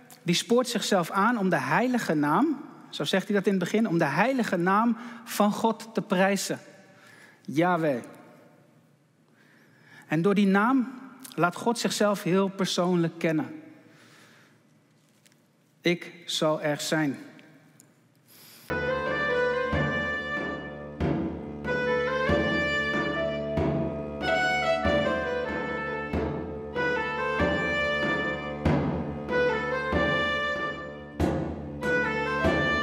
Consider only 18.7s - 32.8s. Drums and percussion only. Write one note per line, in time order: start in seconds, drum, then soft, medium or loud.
18.87 frame drum soft
19.08 frame drum medium
19.72 frame drum medium
20.37 frame drum medium
21.00 frame drum medium
21.43 frame drum soft
21.65 frame drum medium
21.87 frame drum soft
22.29 frame drum medium
22.94 frame drum medium
23.15 frame drum soft
23.57 frame drum medium
24.00 frame drum soft
24.21 frame drum medium
24.43 frame drum soft
24.85 frame drum medium
25.49 frame drum medium
25.70 frame drum soft
25.91 frame drum soft
26.13 frame drum medium
26.55 frame drum soft
26.76 frame drum medium
26.98 frame drum soft
27.40 frame drum medium
27.81 frame drum soft
28.03 frame drum medium
28.24 frame drum soft
28.65 frame drum loud
29.08 frame drum soft
29.29 frame drum medium
29.50 frame drum soft
29.92 frame drum medium
30.56 frame drum medium
30.78 frame drum soft
30.99 frame drum soft
31.20 riq medium
31.20 frame drum medium
31.62 frame drum soft
31.83 riq soft
31.83 frame drum medium
32.03 riq soft
32.03 frame drum soft
32.25 riq soft
32.44 riq medium
32.44 frame drum medium